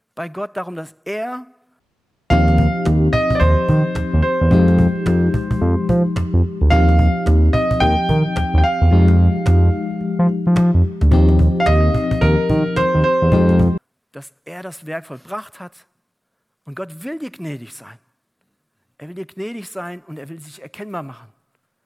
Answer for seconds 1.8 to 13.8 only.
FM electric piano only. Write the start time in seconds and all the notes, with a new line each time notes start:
2.30 F3 C4 D#4 G4
4.50 F3 G#3 D#4 G4
6.71 F3 C4 D#4 G4
8.91 F3 G#3 D#4 G4
11.11 F3 C4 D#4 G4
13.32 F3 G#3 D#4 G4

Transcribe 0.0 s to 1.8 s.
bei Gott darum, dass er,